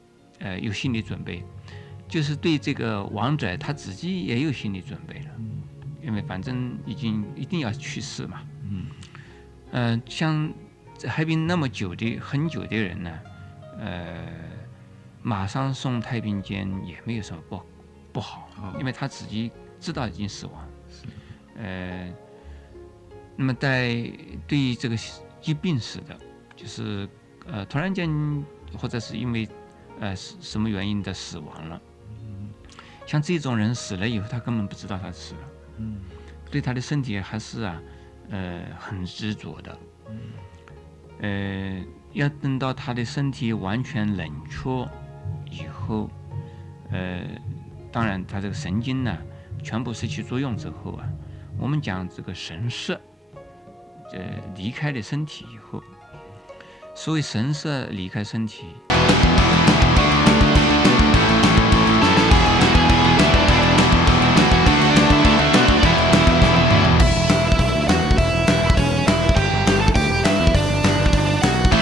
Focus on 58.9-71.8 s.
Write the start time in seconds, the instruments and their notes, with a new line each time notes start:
Already playing: overdriven electric guitar E2 B2 E3, distorted electric guitar E3 G#3 B3 E4, lead electric guitar B3 B4
58.94 picked electric bass E1, crash
59.08 picked electric bass E1, overdriven electric guitar E2 B2 E3, snare, crash
59.23 picked electric bass E2, kick, crash
59.38 picked electric bass E1, overdriven electric guitar E2 B2 E3, kick, crash
59.52 picked electric bass E1, distorted electric guitar E3 G#3 B3 E4, crash
59.66 picked electric bass D2, overdriven electric guitar E2 B2 E3, distorted electric guitar E3 G#3 B3 E4, snare, crash
59.82 picked electric bass E1, kick, crash
59.96 picked electric bass D2, distorted electric guitar D3 A3 D4 F#4, overdriven electric guitar D3 A3 D4, kick, crash
60.11 picked electric bass D2, crash
60.26 picked electric bass D2, overdriven electric guitar D3 A3 D4, snare, crash
60.41 picked electric bass D3, kick, crash
60.55 picked electric bass D2, overdriven electric guitar D3 A3 D4, kick, crash
60.69 picked electric bass D2, distorted electric guitar D3 A3 D4 F#4, crash
60.84 picked electric bass B2, distorted electric guitar D3 A3 D4 F#4, overdriven electric guitar D3 A3 D4, snare, crash
60.99 picked electric bass D2, kick, crash
61.13 picked electric bass A1, distorted electric guitar A2 E3 A3 C#4 E4, overdriven electric guitar A2 E3 A3, kick, crash
61.29 picked electric bass A1, crash
61.43 picked electric bass A1, overdriven electric guitar A2 E3 A3, snare, crash
61.57 picked electric bass A2, kick, crash
61.72 picked electric bass A1, overdriven electric guitar A2 E3 A3, kick, crash
61.86 picked electric bass A1, distorted electric guitar A2 E3 A3 C#4 E4, crash
62.01 picked electric bass F#2, distorted electric guitar A2 E3 A3 C#4 E4, overdriven electric guitar A2 E3 A3, lead electric guitar A4 A5, snare
62.17 picked electric bass A1, lead electric guitar A4 A5, snare
62.30 picked electric bass E1, overdriven electric guitar E2 B2 E3, distorted electric guitar E3 G#3 B3 E4, lead electric guitar G#4 G#5, kick, crash
62.45 picked electric bass E1, lead electric guitar G#4 G#5, crash
62.60 picked electric bass E1, overdriven electric guitar E2 B2 E3, lead electric guitar F#4 F#5, snare, crash
62.75 picked electric bass E2, lead electric guitar G#4 G#5, kick, crash
62.89 picked electric bass E1, overdriven electric guitar E2 B2 E3, kick, crash
63.04 picked electric bass E1, distorted electric guitar E3 G#3 B3 E4, crash
63.18 picked electric bass D2, overdriven electric guitar E2 B2 E3, distorted electric guitar E3 G#3 B3 E4, lead electric guitar E4 E5, snare, crash
63.34 picked electric bass E1, lead electric guitar D4 D5, kick, crash
63.48 picked electric bass E1, overdriven electric guitar E2 B2 E3, distorted electric guitar E3 G#3 B3 E4, kick, crash
63.63 picked electric bass E1, crash
63.77 picked electric bass E1, overdriven electric guitar E2 B2 E3, snare, crash
63.92 picked electric bass E2, kick, crash
64.07 picked electric bass E1, overdriven electric guitar E2 B2 E3, kick, crash
64.21 picked electric bass E1, distorted electric guitar G#3 B3 E4, crash
64.25 distorted electric guitar E3
64.36 picked electric bass D2, overdriven electric guitar E2 B2 E3, distorted electric guitar E3 G#3 B3 E4, lead electric guitar F#4 F#5, snare, crash
64.52 picked electric bass E1, lead electric guitar F#4 F#5, kick, crash
64.66 picked electric bass D2, distorted electric guitar D3 A3 D4 F#4, overdriven electric guitar D3 A3 D4, kick, crash
64.79 picked electric bass D2, crash
64.90 lead electric guitar D4 D5
64.95 picked electric bass D2, overdriven electric guitar D3 A3 D4, snare, crash
65.10 picked electric bass D3, lead electric guitar E4 E5, kick, crash
65.25 picked electric bass D2, overdriven electric guitar D3 A3 D4, kick, crash
65.38 picked electric bass D2, distorted electric guitar D3 A3 D4 F#4, lead electric guitar E4 E5, crash
65.53 picked electric bass B2, distorted electric guitar D3 A3 D4 F#4, overdriven electric guitar D3 A3 D4, lead electric guitar F#4 F#5, snare, crash
65.68 picked electric bass D2, kick, crash
65.78 lead electric guitar D5
65.83 picked electric bass E1, overdriven electric guitar E2 B2 E3, distorted electric guitar E3 G#3 B3 E4, lead electric guitar E4 E5, kick, crash
65.97 picked electric bass E1, crash
66.12 picked electric bass E1, overdriven electric guitar E2 B2 E3, snare, crash
66.27 picked electric bass E2, kick, crash
66.42 picked electric bass E1, overdriven electric guitar E2 B2 E3, kick, snare
66.56 picked electric bass E1, distorted electric guitar E3 G#3 B3 E4, high tom
66.70 picked electric bass D2, overdriven electric guitar E2 B2 E3, distorted electric guitar E3 G#3 B3 E4, mid tom
66.85 picked electric bass E1, floor tom
67.00 picked electric bass E1, lead electric guitar E4 E5, kick, crash
67.15 picked electric bass E1
67.29 picked electric bass E1, snare, open hi-hat
67.52 kick
67.59 picked electric bass B1, kick, open hi-hat
67.74 picked electric bass D2
67.88 picked electric bass E2, lead electric guitar F#4 F#5, snare, open hi-hat
68.04 picked electric bass D2
68.11 kick
68.17 picked electric bass E1, lead electric guitar E4 E5, kick, open hi-hat
68.33 picked electric bass E1
68.47 picked electric bass E1, snare, open hi-hat
68.62 picked electric bass E1
68.70 kick
68.77 picked electric bass E1, lead electric guitar C#4 C#5, kick, open hi-hat
69.07 picked electric bass E1, lead electric guitar E4 E5, snare, open hi-hat
69.29 kick
69.36 picked electric bass G1, lead electric guitar G4 G5, kick, crash
69.52 picked electric bass G1
69.66 picked electric bass G1, snare, open hi-hat
69.81 lead electric guitar A4 A5
69.88 kick
69.95 picked electric bass D2, lead electric guitar G4 G5, kick, open hi-hat
70.10 picked electric bass E1
70.24 picked electric bass G2, lead electric guitar E4 E5, snare, open hi-hat
70.40 picked electric bass E2
70.47 kick
70.54 picked electric bass G1, lead electric guitar D4 D5, kick, open hi-hat
70.69 picked electric bass G1
70.84 picked electric bass G1, snare, open hi-hat
70.98 picked electric bass G1
71.06 kick
71.13 picked electric bass G1, kick, open hi-hat
71.42 picked electric bass B1, lead electric guitar F#4 F#5, snare, open hi-hat
71.65 kick
71.72 picked electric bass A1, overdriven electric guitar A2 E3 A3, distorted electric guitar A2 E3 A3 C#4 E4, lead electric guitar E4 E5, kick, crash